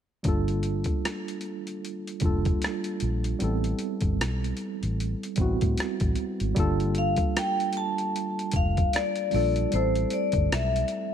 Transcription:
0.23 fingered electric bass G1, tine electric piano G3 A#3 D4 F4, kick, closed hi-hat
0.28 tine electric piano A4
0.48 closed hi-hat
0.63 closed hi-hat
0.84 kick, closed hi-hat
1.05 cross-stick, closed hi-hat
1.28 closed hi-hat
1.41 closed hi-hat
1.67 closed hi-hat
1.85 closed hi-hat
2.07 closed hi-hat
2.20 fingered electric bass F1, tine electric piano G3 A#3 D4, kick, closed hi-hat
2.24 tine electric piano F4 A4
2.45 kick, closed hi-hat
2.62 cross-stick, closed hi-hat
2.84 closed hi-hat
3.00 fingered electric bass A#1, closed hi-hat
3.24 closed hi-hat
3.39 fingered electric bass A1, tine electric piano G3 B3 C4 E4, closed hi-hat
3.44 tine electric piano A4
3.64 closed hi-hat
3.79 closed hi-hat
4.01 fingered electric bass G1, kick, closed hi-hat
4.21 fingered electric bass B1, cross-stick, closed hi-hat
4.44 closed hi-hat
4.57 closed hi-hat
4.83 fingered electric bass A1, closed hi-hat
5.00 closed hi-hat
5.23 closed hi-hat
5.36 fingered electric bass A1, tine electric piano G3 B3 C4, kick, closed hi-hat
5.40 tine electric piano E4 F#4
5.61 fingered electric bass A2, kick, closed hi-hat
5.78 muted fingered electric bass stroke, cross-stick, closed hi-hat
6.00 fingered electric bass A1, kick, closed hi-hat
6.16 closed hi-hat
6.40 fingered electric bass G#1, closed hi-hat
6.54 fingered electric bass G1, tine electric piano G3 A#3 D4 F4, kick, closed hi-hat
6.60 tine electric piano A4
6.80 closed hi-hat
6.95 vibraphone F5, closed hi-hat
7.16 kick, closed hi-hat
7.37 vibraphone G5, cross-stick, closed hi-hat
7.60 closed hi-hat
7.73 closed hi-hat
7.77 vibraphone A5
7.98 closed hi-hat
8.16 closed hi-hat
8.39 closed hi-hat
8.52 fingered electric bass F1, kick, closed hi-hat
8.56 vibraphone F5
8.77 kick, closed hi-hat
8.93 vibraphone D5, cross-stick, closed hi-hat
9.16 closed hi-hat
9.31 fingered electric bass A#1, tine electric piano G3 A#3 D4 F4, vibraphone D5, open hi-hat
9.36 tine electric piano A4
9.56 closed hi-hat
9.71 fingered electric bass A1, tine electric piano G3 A3 C4 E4, vibraphone C5, closed hi-hat
9.76 tine electric piano A4
9.95 closed hi-hat
10.10 vibraphone D5, closed hi-hat
10.32 fingered electric bass G1, kick, closed hi-hat
10.52 fingered electric bass B1, vibraphone E5, cross-stick, closed hi-hat
10.76 closed hi-hat
10.88 closed hi-hat

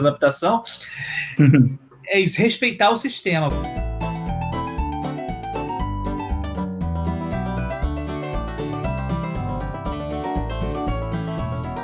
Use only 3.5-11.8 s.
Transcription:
Already playing: steel-string acoustic guitar B2
3.50 steel-string acoustic guitar D3 G3 B3 E4, five-string banjo G3 B3 D4, resonator guitar played with a steel bar D5
3.63 steel-string acoustic guitar B3 E4, resonator guitar played with a steel bar F#5
3.75 upright bass A1, steel-string acoustic guitar A2, resonator guitar played with a steel bar E5
4.00 steel-string acoustic guitar E3 A3 C4 E4, five-string banjo A3 C4 E4, resonator guitar played with a steel bar A5
4.15 resonator guitar played with a steel bar F#5
4.26 upright bass E1, steel-string acoustic guitar E2, resonator guitar played with a steel bar G5
4.41 resonator guitar played with a steel bar A5
4.52 steel-string acoustic guitar E3 A3 C4 E4, five-string banjo A3 C4 E4, resonator guitar played with a steel bar B5
4.67 resonator guitar played with a steel bar G#5
4.78 upright bass D2, steel-string acoustic guitar D3, resonator guitar played with a steel bar A5
4.92 resonator guitar played with a steel bar G5
5.02 steel-string acoustic guitar D3 A3 C4 F#4, five-string banjo A3 C4 D4, resonator guitar played with a steel bar F#5
5.16 steel-string acoustic guitar C4 F#4, resonator guitar played with a steel bar E5
5.28 upright bass A1, steel-string acoustic guitar A2, resonator guitar played with a steel bar F#5
5.43 resonator guitar played with a steel bar G5
5.53 steel-string acoustic guitar D3 A3 C4 F#4, five-string banjo A3 C4 D4, resonator guitar played with a steel bar A5
5.67 steel-string acoustic guitar C4 F#4, resonator guitar played with a steel bar A#5
5.79 upright bass G1, steel-string acoustic guitar G2, resonator guitar played with a steel bar B5
6.04 steel-string acoustic guitar D3 G3 B3 G4, five-string banjo G3 B3 D4
6.18 steel-string acoustic guitar B3 G4, resonator guitar played with a steel bar A5
6.29 upright bass D2, steel-string acoustic guitar G2, resonator guitar played with a steel bar G5
6.44 resonator guitar played with a steel bar D5
6.55 steel-string acoustic guitar F#2, five-string banjo G3 B3 D4
6.81 steel-string acoustic guitar E2, upright bass E2, five-string banjo B3
6.95 five-string banjo G3
7.05 steel-string acoustic guitar E3 G3 B3 E4, five-string banjo B3
7.21 five-string banjo E4
7.31 upright bass B1, steel-string acoustic guitar B2, five-string banjo G4, resonator guitar played with a steel bar E5
7.46 five-string banjo G3, resonator guitar played with a steel bar G4
7.56 steel-string acoustic guitar C3, five-string banjo E4, resonator guitar played with a steel bar B4
7.70 five-string banjo G4, resonator guitar played with a steel bar E5
7.82 upright bass D2, steel-string acoustic guitar D3, five-string banjo A3, resonator guitar played with a steel bar F#5
7.96 five-string banjo D4, resonator guitar played with a steel bar E5
8.07 steel-string acoustic guitar D3 A3 D4 F#4, five-string banjo A3, resonator guitar played with a steel bar D5
8.23 five-string banjo D4, resonator guitar played with a steel bar C5
8.33 upright bass A1, steel-string acoustic guitar A2, five-string banjo D4, resonator guitar played with a steel bar D5
8.47 five-string banjo A3, resonator guitar played with a steel bar F#4
8.58 steel-string acoustic guitar D3 A3 D4 F#4, five-string banjo D4, resonator guitar played with a steel bar A4
8.73 five-string banjo D4, resonator guitar played with a steel bar D5
8.83 upright bass C2, steel-string acoustic guitar C3, five-string banjo G3, resonator guitar played with a steel bar E5
8.97 five-string banjo G4, resonator guitar played with a steel bar C5
9.09 steel-string acoustic guitar E3 G3 C4 E4, five-string banjo G3, resonator guitar played with a steel bar D5
9.23 five-string banjo E4, resonator guitar played with a steel bar C5
9.35 upright bass G1, steel-string acoustic guitar B2, five-string banjo C4
9.49 five-string banjo G3
9.60 steel-string acoustic guitar C3, five-string banjo G4
9.74 five-string banjo E4
9.85 upright bass D2, steel-string acoustic guitar D3, five-string banjo G3, resonator guitar played with a steel bar D5
9.92 five-string banjo A3
10.00 five-string banjo D4
10.09 steel-string acoustic guitar D3 A3 D4 F#4, five-string banjo A3
10.24 five-string banjo D4, steel-string acoustic guitar D4 F#4, resonator guitar played with a steel bar A#4
10.35 upright bass A1, steel-string acoustic guitar A2, five-string banjo D4
10.49 five-string banjo A3, resonator guitar played with a steel bar C5
10.60 steel-string acoustic guitar D3 A3 D4 F#4, five-string banjo D4
10.74 steel-string acoustic guitar D4 F#4, five-string banjo D4, resonator guitar played with a steel bar D5
10.86 upright bass A1, steel-string acoustic guitar A2, five-string banjo C#4, resonator guitar played with a steel bar C#5
11.02 five-string banjo E4
11.11 steel-string acoustic guitar E3 A3 C#4 E4, five-string banjo G4
11.27 five-string banjo A3
11.37 upright bass E1, steel-string acoustic guitar A2, five-string banjo E4, resonator guitar played with a steel bar C#5
11.52 five-string banjo C#4
11.64 steel-string acoustic guitar B2, five-string banjo E4
11.76 five-string banjo G4, resonator guitar played with a steel bar A#4

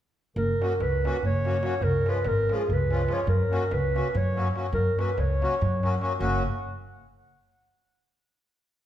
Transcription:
0.36 upright bass F#1, clarinet A#4, darbuka dum
0.49 darbuka tek
0.60 accordion F#3 A#3 C#4 F#4, darbuka tek
0.71 darbuka tek
0.80 upright bass C#2, clarinet B4, darbuka tek
0.93 darbuka tek
1.04 accordion F#3 A#3 C#4 F#4, darbuka tek
1.14 darbuka tek
1.23 upright bass F#1, clarinet C#5, darbuka dum
1.34 darbuka tek
1.45 accordion F#3 A#3 C#4 F#4, darbuka tek
1.62 accordion F#3 A#3 C#4 F#4, darbuka tek
1.72 darbuka tek
1.81 upright bass C#2, clarinet A#4, darbuka dum
1.94 darbuka tek
2.05 accordion F3 G#3 C#4 F4, darbuka tek
2.10 clarinet B4
2.15 darbuka tek
2.25 upright bass G#1, clarinet A#4, darbuka tek
2.38 darbuka tek
2.49 accordion F3 G#3 C#4 F4, darbuka tek
2.54 clarinet G#4
2.59 darbuka tek
2.68 upright bass C#2, darbuka dum
2.72 clarinet B4
2.80 darbuka tek
2.89 accordion F3 G#3 C#4 F4, darbuka tek
3.07 accordion F3 G#3 C#4 F4, darbuka tek
3.13 clarinet C#5
3.27 upright bass F#2, clarinet A#4, darbuka dum
3.40 darbuka tek
3.50 accordion F#3 A#3 C#4 F#4, darbuka tek
3.71 upright bass C#2, clarinet B4, darbuka tek
3.84 darbuka tek
3.94 accordion F#3 A#3 C#4 F#4, darbuka tek
4.06 darbuka tek
4.15 upright bass F#2, clarinet C#5, darbuka dum
4.27 darbuka tek
4.35 accordion F#3 A#3 C#4 F#4, darbuka tek
4.54 accordion F#3 A#3 C#4 F#4, darbuka tek
4.65 darbuka tek
4.72 upright bass F#2, clarinet A#4, darbuka dum
4.87 darbuka tek
4.97 accordion F#3 A#3 C#4 F#4, clarinet B4, darbuka tek
5.09 darbuka tek
5.17 upright bass C#2, clarinet C#5, darbuka tek
5.41 accordion F#3 A#3 C#4 F#4, darbuka tek
5.61 upright bass F#2, darbuka dum
5.72 darbuka tek
5.82 accordion F#3 A#3 C#4 F#4, darbuka tek
5.92 darbuka tek
6.00 accordion F#3 A#3 C#4 F#4, darbuka tek
6.19 upright bass F#1, accordion F#3 A#3 C#4 F#4, clarinet F#5, darbuka dum

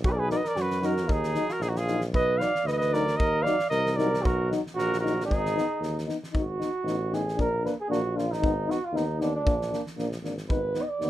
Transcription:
0.04 tuba B1, flugelhorn F#4, trumpet B4, kick
0.10 flugelhorn A#4, trumpet D5
0.16 flugelhorn G#4, trumpet B4
0.30 euphonium F#3 D#4, flugelhorn A#4, trumpet D5, snare
0.36 flugelhorn B4, trumpet D#5
0.44 flugelhorn A#4, trumpet D5, snare
0.56 tuba F#2, flugelhorn F#4, snare
0.61 trumpet B4
0.71 snare
0.80 euphonium F#3 D#4, flugelhorn F#4, snare
0.85 trumpet A#4
0.97 snare
1.07 tuba D#2, flugelhorn D#4, kick
1.12 trumpet G#4
1.23 snare
1.34 euphonium F#3 D#4, snare
1.49 flugelhorn F#4, trumpet A#4, snare
1.60 tuba A#1, flugelhorn D#4, trumpet G#4, snare
1.69 flugelhorn D#4, trumpet F#4
1.76 flugelhorn F4, trumpet G#4, snare
1.87 euphonium F#3 D#4, snare
2.01 snare
2.12 tuba B1, flugelhorn B4, trumpet D#5, kick
2.38 euphonium F#3 D#4, flugelhorn D5, trumpet F5, snare
2.55 snare
2.65 tuba D2, flugelhorn B4, trumpet D#5, snare
2.72 flugelhorn B4, trumpet D#5
2.78 flugelhorn B4, trumpet D#5, snare
2.93 euphonium F#3 D#4, flugelhorn A#4, trumpet D5, snare
3.08 snare
3.17 tuba D#2, flugelhorn A#4, trumpet D#5, kick
3.42 euphonium F#3 D#4, flugelhorn D5, trumpet F5, snare
3.59 snare
3.69 tuba C2, flugelhorn A#4, trumpet D#5, snare
3.86 snare
3.97 euphonium F#3 D#4, flugelhorn A#4, trumpet D5, snare
4.14 snare
4.22 tuba B1, flugelhorn F#4, trumpet A#4, kick
4.50 euphonium F#3 D#4, snare
4.66 snare
4.75 tuba A#1, flugelhorn F#4, trumpet A#4, snare
4.93 snare
5.00 euphonium F#3 D#4, flugelhorn F#4, trumpet A#4
5.06 snare
5.20 snare
5.25 tuba G#1, flugelhorn D#4, trumpet G#4
5.31 kick
5.46 snare
5.55 euphonium B3 D#4, snare
5.80 tuba D#2, snare
5.98 snare
6.07 euphonium B3 D#4, snare
6.23 snare
6.32 tuba G#1, euphonium B3 D#4, kick
6.37 flugelhorn F#4
6.59 euphonium B3 D#4, snare
6.84 tuba A1, euphonium B3 D#4, snare
7.11 euphonium B3 D#4, flugelhorn G#4, snare
7.28 snare
7.37 tuba A#1, euphonium A#3 D4, flugelhorn A#4, kick
7.63 euphonium A#3 D4, flugelhorn B4, snare
7.81 flugelhorn G#4
7.89 tuba A#1, euphonium A#3 D4, flugelhorn F#4, snare
8.14 euphonium A#3 D4, flugelhorn F4
8.19 snare
8.32 flugelhorn D#4, snare
8.40 tuba G#1, euphonium B3 D#4, kick
8.66 euphonium B3 D#4, flugelhorn F#4
8.71 snare
8.85 flugelhorn F4
8.92 tuba D#2, euphonium B3 D#4, flugelhorn D#4
8.97 snare
9.19 euphonium B3 D#4, flugelhorn D4, snare
9.35 flugelhorn D4
9.43 tuba A#1, euphonium A#3 D4, kick
9.62 snare
9.70 euphonium A#3 D4, snare
9.87 snare
9.97 tuba A#1, euphonium A#3 D4, snare
10.12 snare
10.22 tuba G#1, euphonium A#3 D4, snare
10.38 snare
10.47 tuba G#1, euphonium B3 D#4, flugelhorn B4, kick
10.74 euphonium B3 D#4, snare
10.81 flugelhorn D#5
10.89 flugelhorn D5
11.00 tuba D#2, euphonium B3 D#4, snare

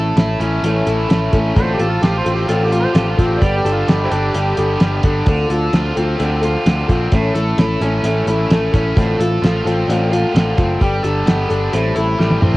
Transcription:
Already playing: picked electric bass A1, overdriven electric guitar A2, steel-string acoustic guitar A3 C#4 E4 A4
0.16 picked electric bass A1, steel-string acoustic guitar A3 C#4 E4 A4, snare, closed hi-hat
0.40 picked electric bass A1, steel-string acoustic guitar A3 C#4 E4 A4, closed hi-hat
0.63 picked electric bass A1, steel-string acoustic guitar A2 E3 A3 C#4 E4 A4, closed hi-hat
0.86 picked electric bass A1, steel-string acoustic guitar A3 C#4 E4 A4, closed hi-hat
1.08 picked electric bass A1, steel-string acoustic guitar A3 C#4 E4 A4, snare, closed hi-hat
1.32 picked electric bass A1, steel-string acoustic guitar A3 C#4 E4 A4, kick, closed hi-hat
1.56 picked electric bass A1, steel-string acoustic guitar A2 D3 A3 C4 F4 A4, harmonica C5, kick, closed hi-hat
1.74 harmonica G4
1.79 picked electric bass A1, steel-string acoustic guitar A3 C4 F4 A4, closed hi-hat
1.88 harmonica F4
2.01 picked electric bass A1, steel-string acoustic guitar A3 C4 F4 A4, harmonica G4, snare, closed hi-hat
2.18 harmonica C5
2.24 picked electric bass A1, steel-string acoustic guitar A3 C4 F4 A4, closed hi-hat
2.34 harmonica G4
2.48 picked electric bass A1, steel-string acoustic guitar A2 D3 A3 C4 F4 A4, harmonica F4, closed hi-hat
2.64 harmonica G4
2.70 steel-string acoustic guitar A3 C4 F4 A4, closed hi-hat
2.80 harmonica C5
2.93 picked electric bass A1, overdriven electric guitar D3, steel-string acoustic guitar A3 C4 F4 A4, harmonica G4, snare, closed hi-hat
3.10 harmonica F4
3.17 picked electric bass A1, steel-string acoustic guitar A3 C4 F4 A4, kick, closed hi-hat
3.26 harmonica G4
3.40 picked electric bass G1, steel-string acoustic guitar G3 B3 D4 G4 A4, harmonica D5, kick, closed hi-hat
3.57 harmonica G4
3.64 picked electric bass G1, steel-string acoustic guitar D4 G4 A4, closed hi-hat
3.72 harmonica F4
3.87 picked electric bass G1, steel-string acoustic guitar B3 D4 G4 A4, harmonica G4, snare, closed hi-hat
4.04 harmonica C4 E4 G4
4.11 picked electric bass G1, steel-string acoustic guitar D4 G4 A4, closed hi-hat
4.34 picked electric bass G1, steel-string acoustic guitar G3 B3 D4 G4 A4, closed hi-hat
4.57 picked electric bass G1, overdriven electric guitar B3, steel-string acoustic guitar D4 G4 A4, closed hi-hat
4.80 picked electric bass G1, overdriven electric guitar G3, steel-string acoustic guitar B3 D4 G4 A4, snare, closed hi-hat
5.03 picked electric bass G1, steel-string acoustic guitar D4 G4 A4, kick, closed hi-hat
5.26 picked electric bass D2, steel-string acoustic guitar D3 A3 C4 F4 A4, kick, closed hi-hat
5.49 picked electric bass D2, steel-string acoustic guitar C4 F4 A4, closed hi-hat
5.72 picked electric bass D2, steel-string acoustic guitar A3 C4 F4 A4, snare, closed hi-hat
5.96 picked electric bass D2, steel-string acoustic guitar C4 F4 A4, closed hi-hat
6.18 picked electric bass D2, steel-string acoustic guitar D3 A3 C4 F4 A4, closed hi-hat
6.42 steel-string acoustic guitar C4 F4 A4, closed hi-hat
6.65 picked electric bass D2, overdriven electric guitar D3, steel-string acoustic guitar A3 C4 F4 A4, snare, closed hi-hat
6.88 picked electric bass A#1, steel-string acoustic guitar C4 F4 A4, kick, closed hi-hat
7.12 picked electric bass A1, steel-string acoustic guitar A2 E3 A3 C#4 E4 A4, kick, closed hi-hat
7.35 picked electric bass A1, steel-string acoustic guitar A3 C#4 E4 A4, closed hi-hat
7.57 picked electric bass A1, steel-string acoustic guitar A3 C#4 E4 A4, snare, closed hi-hat
7.81 picked electric bass A1, steel-string acoustic guitar A3 C#4 E4 A4, closed hi-hat
8.04 picked electric bass A1, steel-string acoustic guitar A2 E3 A3 C#4 E4 A4, closed hi-hat
8.27 picked electric bass A1, steel-string acoustic guitar C#4 E4 A4, closed hi-hat
8.31 steel-string acoustic guitar A3
8.50 picked electric bass A1, steel-string acoustic guitar A3 C#4 E4 A4, snare, closed hi-hat
8.72 picked electric bass A1, steel-string acoustic guitar A3 C#4 E4 A4, kick, closed hi-hat
8.97 picked electric bass A1, steel-string acoustic guitar A2 D3 A3 C4 F4 A4, kick, closed hi-hat
9.19 picked electric bass A1, steel-string acoustic guitar A3 C4 F4 A4, closed hi-hat
9.42 picked electric bass A1, steel-string acoustic guitar A3 C4 F4 A4, snare, closed hi-hat
9.65 picked electric bass A1, steel-string acoustic guitar A3 C4 F4 A4, closed hi-hat
9.88 picked electric bass A1, steel-string acoustic guitar A2 D3 A3 C4 F4 A4, closed hi-hat
10.12 steel-string acoustic guitar A3 C4 F4 A4, closed hi-hat
10.32 picked electric bass A1, overdriven electric guitar D3, steel-string acoustic guitar A3 C4 F4 A4, closed hi-hat
10.37 snare
10.57 picked electric bass F#1, steel-string acoustic guitar A3 C4 F4 A4, kick, closed hi-hat
10.81 picked electric bass G1, steel-string acoustic guitar G3 B3 D4 G4 A4, kick, closed hi-hat
11.03 picked electric bass G1, steel-string acoustic guitar D4 G4 A4, closed hi-hat
11.25 picked electric bass G1, steel-string acoustic guitar B3 D4 G4 A4, snare, closed hi-hat
11.49 picked electric bass G1, steel-string acoustic guitar D4 G4 A4, closed hi-hat
11.72 picked electric bass A1, steel-string acoustic guitar A2 E3 G3 C4 E4 A4, closed hi-hat
11.96 picked electric bass A1, steel-string acoustic guitar G3 C4 E4 A4, closed hi-hat
12.18 picked electric bass A1, steel-string acoustic guitar G3 C4 E4 A4, snare
12.31 high tom
12.41 picked electric bass A1, steel-string acoustic guitar G3 C4 E4 A4, mid tom

